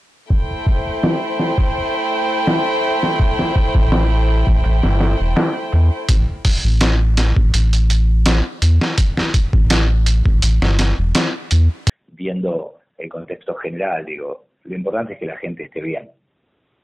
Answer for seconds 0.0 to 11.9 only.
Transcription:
0.30 violin section A3 E4 C5 G5, kick, closed hi-hat
0.67 kick, open hi-hat
1.03 snare, closed hi-hat
1.39 snare, closed hi-hat
1.58 kick
1.75 closed hi-hat
1.93 closed hi-hat
2.10 closed hi-hat
2.47 snare, closed hi-hat
2.83 closed hi-hat
3.03 snare
3.20 kick, closed hi-hat
3.39 snare
3.56 kick, closed hi-hat
3.75 analog synth bass A1, kick
3.92 snare, closed hi-hat
4.28 closed hi-hat
4.47 analog synth bass A1, kick
4.64 analog synth bass A1, closed hi-hat
4.83 analog synth bass G1, snare
5.00 snare, closed hi-hat
5.20 analog synth bass E1
5.36 snare, closed hi-hat
5.72 analog synth bass E2, closed hi-hat
6.09 analog synth bass A1, kick, closed hi-hat
6.45 kick, open hi-hat
6.64 analog synth bass A1
6.81 snare, closed hi-hat
7.17 snare, closed hi-hat
7.36 analog synth bass A1, kick
7.54 analog synth bass A1, closed hi-hat
7.73 closed hi-hat
7.90 closed hi-hat
8.26 snare, closed hi-hat
8.62 analog synth bass E2, closed hi-hat
8.81 snare
8.98 kick, closed hi-hat
9.17 snare
9.34 kick, closed hi-hat
9.53 analog synth bass A1, kick
9.70 snare, closed hi-hat
10.06 closed hi-hat
10.26 analog synth bass A1, kick
10.42 analog synth bass A1, closed hi-hat
10.62 analog synth bass G1, snare
10.79 snare, closed hi-hat
10.99 analog synth bass E1
11.15 snare, closed hi-hat
11.51 analog synth bass E2, closed hi-hat

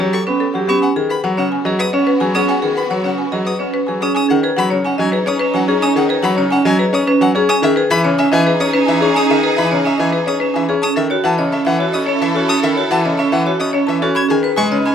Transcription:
Already playing: violin section C#4 G4
0.00 grand piano F#3, vibraphone G4, marimba C#5
0.13 marimba A4, violin C#6
0.27 grand piano B3, vibraphone C#4, marimba B4
0.40 marimba A4
0.54 grand piano F#3, vibraphone G4, marimba F#5
0.67 grand piano B3, vibraphone C#4, marimba G4, violin C#6
0.82 violin section B3 F#4, violin F#5, marimba G#5
0.96 grand piano D#3, marimba G#4, vibraphone G#4
1.10 marimba B4, violin B5
1.24 grand piano F#3, vibraphone C#5, marimba F#5
1.37 grand piano C#3, vibraphone C#4, marimba C#5, violin F#5
1.52 marimba G#5
1.65 grand piano F#3, vibraphone G#4, marimba D#5
1.79 marimba B4, violin D#6
1.93 grand piano C#4, vibraphone C#4, marimba C#5
2.07 marimba B4
2.20 grand piano F#3, vibraphone G#4, marimba G#5
2.34 vibraphone C#4, grand piano C#4, marimba G#4, violin D#6
2.48 violin F#5, marimba G#5
2.62 grand piano D#3, vibraphone G#4, marimba G#4
2.76 marimba B4, violin B5
2.90 grand piano F#3, vibraphone C#5, marimba F#5
3.04 grand piano C#3, vibraphone C#4, marimba C#5, violin F#5
3.18 marimba G#5
3.32 grand piano F#3, vibraphone G#4, marimba D#5
3.45 marimba B4, violin D#6
3.59 vibraphone C#4, grand piano C#4, marimba C#5
3.74 marimba B4
3.87 grand piano F#3, vibraphone G#4, marimba G#5
4.01 vibraphone C#4, grand piano C#4, marimba G#4, violin D#6
4.15 violin section C#4 D#4, vibraphone C#4, marimba G#5, violin D#6
4.29 grand piano D#3, marimba G#4, violin F#5
4.43 vibraphone G#4, marimba B4
4.57 grand piano F#3, marimba F#5, violin B5
4.70 grand piano C#3, marimba C#5, vibraphone C#5
4.85 vibraphone C#4, violin F#5, marimba G#5
4.98 grand piano F#3, marimba D#5, violin G#5
5.12 vibraphone G#4, marimba B4
5.26 grand piano C#4, marimba C#5, violin D#6
5.39 vibraphone C#4, marimba B4
5.54 grand piano F#3, violin F#5, marimba G#5
5.68 grand piano C#4, marimba G#4, vibraphone G#4
5.82 vibraphone C#4, marimba G#5, violin D#6
5.96 grand piano D#3, marimba G#4, violin F#5
6.09 vibraphone G#4, marimba B4
6.23 grand piano F#3, marimba F#5, violin B5
6.36 grand piano C#3, marimba C#5, vibraphone C#5
6.50 vibraphone C#4, violin F#5, marimba G#5
6.65 grand piano F#3, marimba D#5, violin G#5
6.79 vibraphone G#4, marimba B4
6.93 grand piano C#4, marimba C#5, violin D#6
7.07 vibraphone C#4, marimba B4
7.21 grand piano F#3, violin F#5, marimba G#5
7.35 grand piano C#4, vibraphone G#4, marimba G#4
7.49 vibraphone C#4, violin section D#4 G#4, marimba G#5, violin D#6
7.62 grand piano D#3, marimba G#4, violin E5
7.76 vibraphone G#4, marimba B4
7.91 grand piano E3, marimba E5, violin B5
8.04 grand piano C#3, marimba C#5, vibraphone C#5
8.18 vibraphone C#4, violin E5, marimba G#5
8.32 grand piano E3, marimba D#5, violin G#5
8.46 vibraphone G#4, marimba B4
8.60 grand piano C#4, marimba C#5, violin D#6
8.73 vibraphone C#4, marimba B4
8.86 grand piano E3, violin E5, marimba G#5
9.01 grand piano C#4, marimba G#4, vibraphone G#4
9.14 vibraphone C#4, marimba G#5, violin D#6
9.29 grand piano D#3, marimba G#4, violin E5
9.43 vibraphone G#4, marimba B4
9.57 grand piano E3, marimba E5, violin B5
9.71 grand piano C#3, marimba C#5, vibraphone C#5
9.85 vibraphone C#4, violin E5, marimba G#5
9.98 grand piano E3, marimba D#5, violin G#5
10.12 vibraphone G#4, marimba B4
10.26 grand piano C#4, marimba C#5, violin D#6
10.40 vibraphone C#4, marimba B4
10.54 grand piano E3, violin E5, marimba G#5
10.69 grand piano C#4, marimba G#4, vibraphone G#4
10.82 vibraphone C#4, violin section E4 A4, marimba A5, violin D#6
10.96 grand piano D#3, marimba A4, violin E5
11.10 vibraphone F#4, marimba C#5
11.24 grand piano E3, marimba F#5, violin A5
11.38 grand piano C#3, vibraphone C#5, marimba D#5
11.52 vibraphone C#4, violin E5, marimba A5
11.65 grand piano E3, marimba E5, violin F#5
11.79 vibraphone F#4, marimba C#5
11.92 grand piano C#4, marimba D#5, violin D#6
12.07 vibraphone C#4, marimba C#5
12.20 grand piano E3, violin E5, marimba A5
12.35 grand piano C#4, vibraphone F#4, marimba A4
12.48 vibraphone C#4, marimba A5, violin D#6
12.63 grand piano D#3, marimba A4, violin E5
12.76 vibraphone F#4, marimba C#5
12.91 grand piano E3, marimba F#5, violin A5
13.05 grand piano C#3, vibraphone C#5, marimba D#5
13.18 vibraphone C#4, violin E5, marimba A5
13.32 grand piano E3, marimba E5, violin F#5
13.46 vibraphone F#4, marimba C#5
13.60 grand piano C#4, marimba D#5, violin D#6
13.73 vibraphone C#4, marimba C#5
13.87 grand piano E3, violin E5, marimba A5
14.02 grand piano C#4, vibraphone F#4, marimba A4
14.15 vibraphone C#4, violin section D#4 B4, marimba B5, violin G#6
14.29 grand piano D#3, marimba G#4, violin G#5
14.43 marimba B4, vibraphone B4
14.56 grand piano G#3, marimba G#5, violin C#6
14.71 grand piano C#3, marimba C#5, vibraphone D#5
14.85 vibraphone C#4, violin G#5, marimba B5

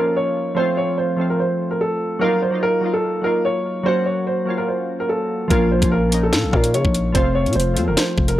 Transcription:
Already playing: synth keys F3 A#3 C#4 D#4, upright piano A#4
0.00 synth keys F4
0.16 upright piano C#5
0.55 synth keys F3 A3 C4, upright piano C5
0.59 synth keys F4
0.77 upright piano C#5
0.98 upright piano C5
1.16 synth keys F3 A3 C4
1.21 synth keys F4
1.30 upright piano A#4
1.40 upright piano C5
1.71 upright piano A#4
1.81 upright piano A4
2.19 synth keys F#3 A#3 D#4, upright piano A#4
2.24 synth keys F4
2.42 upright piano C5
2.51 synth keys F#3 A#3 D#4
2.55 synth keys F4
2.63 upright piano A#4
2.81 synth keys F#3 A#3 D#4
2.86 synth keys F4
2.94 upright piano A4
3.22 synth keys F#3 A#3 D#4, upright piano A#4
3.26 synth keys F4
3.45 upright piano C#5
3.83 synth keys F#3 A#3 C#4, upright piano C5
3.88 synth keys F#4
4.06 upright piano C#5
4.27 upright piano C5
4.45 synth keys F#3 A#3 C#4
4.50 synth keys F4
4.58 upright piano A#4
4.68 upright piano C5
5.00 upright piano A#4
5.09 upright piano A4
5.48 808-style bass A#1, synth keys F3 A#3 C#4, upright piano A#4, kick, closed hi-hat
5.53 synth keys F4
5.71 upright piano C5
5.80 808-style bass A#1, synth keys F3 A#3 C#4, kick, closed hi-hat
5.84 synth keys F4
5.92 upright piano A#4
6.09 synth keys F3 A#3 C#4, closed hi-hat
6.14 synth keys D#4
6.23 upright piano A4
6.33 808-style bass A#2, snare, closed hi-hat
6.44 808-style bass A#1
6.51 808-style bass A#2, synth keys F3 A#3 C#4, upright piano A#4, kick
6.56 synth keys F4
6.64 closed hi-hat
6.74 808-style bass C#3, upright piano C#5, closed hi-hat
6.85 808-style bass A#1, kick
6.94 closed hi-hat
7.12 808-style bass F1, synth keys F3 A3 C4, upright piano C5, kick, closed hi-hat
7.17 synth keys F4
7.35 upright piano C#5
7.46 808-style bass C3, closed hi-hat
7.53 808-style bass F1, upright piano C5, closed hi-hat
7.60 closed hi-hat
7.74 808-style bass F2, synth keys F3 A3 C4, closed hi-hat
7.79 synth keys F4
7.87 808-style bass F1, upright piano A#4
7.97 upright piano C5, snare, closed hi-hat
8.18 808-style bass F1, kick
8.28 upright piano A#4, closed hi-hat

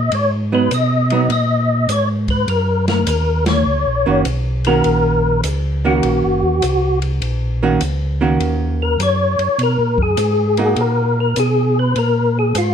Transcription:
Already playing: tonewheel organ A#2 D#5
0.12 tonewheel organ G#2 C#5, ride
0.52 hollow-body jazz guitar F#3 B3 D#4, tonewheel organ B4
0.71 tonewheel organ B2 D#5, hi-hat pedal, ride
1.10 hollow-body jazz guitar F#3 B3 D#4, ride
1.29 tonewheel organ A#2 D#5, ride
1.88 tonewheel organ G#2 C#5, hi-hat pedal, ride
2.28 tonewheel organ B4, kick, ride
2.48 tonewheel organ F#2 A#4, ride
2.88 tonewheel organ A#4, snare, ride
3.07 tonewheel organ D#2 A#4, hi-hat pedal, ride
3.46 tonewheel organ C#5, snare, ride
3.66 tonewheel organ C#2
3.86 tonewheel organ A#1
4.06 tonewheel organ F#1, hollow-body jazz guitar D#3 A#3 C#4 F#4
4.25 tonewheel organ B1, hi-hat pedal, ride
4.65 hollow-body jazz guitar D#3 A#3 C#4 F#4, tonewheel organ A#4, ride
4.84 tonewheel organ A#1, ride
5.44 tonewheel organ C#2, hi-hat pedal, ride
5.85 hollow-body jazz guitar D#3 A#3 C#4 F#4, tonewheel organ F#4
6.03 tonewheel organ A#1, ride
6.24 tonewheel organ F#1
6.43 tonewheel organ D#2
6.62 tonewheel organ C2, hi-hat pedal, ride
7.02 ride
7.22 tonewheel organ A#1, ride
7.63 hollow-body jazz guitar D#3 A#3 C#4 F#4
7.81 tonewheel organ C#2, hi-hat pedal, ride
8.21 hollow-body jazz guitar D#3 A#3 C#4 F#4
8.39 tonewheel organ D#2, ride
8.82 tonewheel organ A#4
8.99 tonewheel organ F#2 C#5, hi-hat pedal, ride
9.39 tonewheel organ F#2, ride
9.58 tonewheel organ B2, ride
9.63 tonewheel organ A#4
9.78 tonewheel organ A#2
9.98 tonewheel organ F#2, kick
10.02 tonewheel organ G#4
10.17 tonewheel organ G#2, hi-hat pedal, ride
10.57 hollow-body jazz guitar A#3 D#4 F#4, ride
10.76 tonewheel organ A#2, ride
10.81 tonewheel organ A#4
11.20 tonewheel organ A#4
11.36 tonewheel organ B2 G#4, hi-hat pedal, ride
11.79 tonewheel organ B4
11.96 tonewheel organ A#2 A#4, ride
12.39 tonewheel organ G#4
12.55 tonewheel organ G#2 F4, hi-hat pedal, ride

